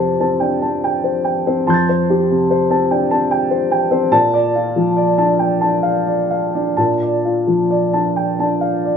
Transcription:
Already playing: F2 C3 G4 C5 A5
0.20 C4 A5
0.40 D4 G5
0.62 C4 A5
0.84 G5
1.04 C5
1.24 G5
1.47 C4 C5
1.67 F2 A5 C6 G6
1.74 A6
1.89 C5
2.10 G4
2.31 C3
2.51 C5
2.70 C4 A5
2.91 D4 G5
3.11 C4 A5
3.31 G5
3.51 C5
3.71 G5
3.91 C4 C5
4.12 A#2 A5
4.34 D5
4.55 F4
4.76 F3
4.97 D5
5.18 D4 A5
5.39 G5
5.61 D4 A5
5.83 F5
6.07 D5
6.30 F5
6.55 D4 D5
6.77 A#2 A5
7.03 D5
7.25 F4
7.47 F3
7.71 D5
7.93 D4 A5
8.16 G5
8.39 D4 A5
8.61 F5
8.85 D5

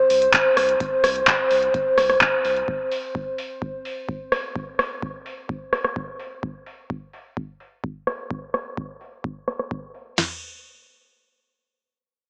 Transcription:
Already playing: C5
0.10 C2, open hi-hat
0.22 closed hi-hat
0.34 kick, clap, closed hi-hat
0.57 C2, cross-stick, open hi-hat
0.69 closed hi-hat
0.80 kick, closed hi-hat
1.04 C2, cross-stick, open hi-hat
1.16 closed hi-hat
1.27 kick, clap, closed hi-hat
1.51 C2, open hi-hat
1.63 closed hi-hat
1.74 kick, closed hi-hat
1.98 C2, cross-stick, open hi-hat
2.10 cross-stick, open hi-hat
2.21 kick, clap, closed hi-hat
2.45 C2, open hi-hat
2.56 closed hi-hat
2.68 kick
2.92 open hi-hat
3.15 kick
3.38 open hi-hat
3.62 kick
3.85 open hi-hat
4.09 kick
4.32 cross-stick, open hi-hat
4.56 kick
4.79 cross-stick, open hi-hat
5.02 kick
5.26 open hi-hat
5.49 kick
5.73 cross-stick, open hi-hat
5.85 cross-stick, open hi-hat
5.96 kick
6.20 open hi-hat
6.43 kick
6.66 open hi-hat
6.90 kick
7.13 open hi-hat
7.37 kick
7.60 open hi-hat
7.84 kick
8.07 cross-stick, open hi-hat
8.31 kick
8.54 cross-stick, open hi-hat
8.77 kick
9.01 open hi-hat
9.24 kick
9.48 cross-stick, open hi-hat
9.59 cross-stick, open hi-hat
9.71 kick
9.95 open hi-hat
10.18 snare, floor tom, crash

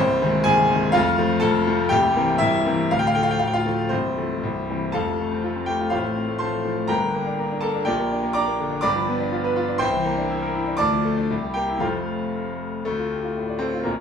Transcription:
Already playing: C1 C2 C4 C5
0.22 D#3 G#3 C4
0.44 C1 C2 G#4 G#5
0.71 D#3 G#3 C4
0.92 F1 F2 F4 F5
1.18 F3 A3 C4
1.40 F1 F2 A4 A5
1.67 F3 A3 C4
1.89 C1 C2 G4 G5
2.16 E3 A#3 C4
2.38 C1 C2 E4 E5
2.66 E3 A#3 C4
2.91 D1 D2 F5
2.99 G5
3.07 F5
3.15 F3 A3 G5
3.23 F5
3.31 G5
3.39 D1 D2 F5
3.47 G5
3.53 F4 F5
3.66 F3 A3
3.89 C1 C2 C4 C5
4.18 F3 A3 C4
4.43 C1 C2
4.69 E3 G3 C4
4.92 F1 F2 A4 F5 A5
5.07 F3
5.20 A3
5.32 C4
5.44 F4
5.56 C4
5.66 A3 G4 G5
5.80 F4
5.90 A1 A2 F4 C5 F5
6.04 A3
6.17 C4
6.28 A3
6.38 F3 C5 A5 C6
6.53 A3
6.65 F3
6.78 A3
6.87 G1 G2 A#4 G5 A#5
7.02 D3
7.14 A#3
7.26 D4
7.39 A#3
7.51 D4
7.61 A#3 A4 A5
7.75 D4
7.85 A#1 A#2 G4 D5 G5
7.99 A#3
8.12 D4
8.23 A#3
8.33 D4 D5 A#5 D6
8.47 A#3
8.60 D3
8.71 D4
8.81 G1 G2 D5 B5 D6
8.96 F3
9.08 B3
9.20 D4
9.32 F4
9.44 B4
9.56 F4
9.68 D4
9.78 C2 C5 G5 C6
9.93 E3
10.05 A#3
10.17 D4
10.30 E4
10.42 A#4
10.54 E4
10.67 D4
10.77 D2 D5 A5 D6
10.93 F3
11.05 A3
11.17 D4
11.30 C2
11.43 G3
11.54 A#3 G4 G5
11.69 E4
11.77 F2 F3 A3 C4 F4 C5 F5
11.81 F1
12.85 D2 A3
13.00 F4
13.12 G4
13.24 F4
13.37 A2
13.49 D5
13.59 C4 A4
13.73 F4
13.83 A#1 A#2 A#3

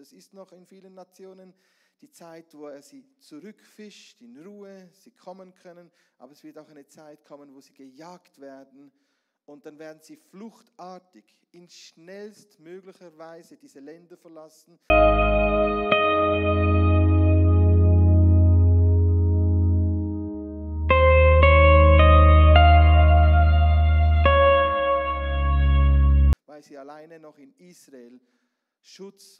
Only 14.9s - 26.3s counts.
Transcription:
Already playing: G#1 G#3 D#4 D#5
15.89 F2 D#5
20.34 D#2
20.90 C5
21.43 C#5
21.99 D#5
22.56 F5
24.26 C#5
24.78 C#2

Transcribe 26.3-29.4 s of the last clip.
weil sie alleine noch in Israel Schutz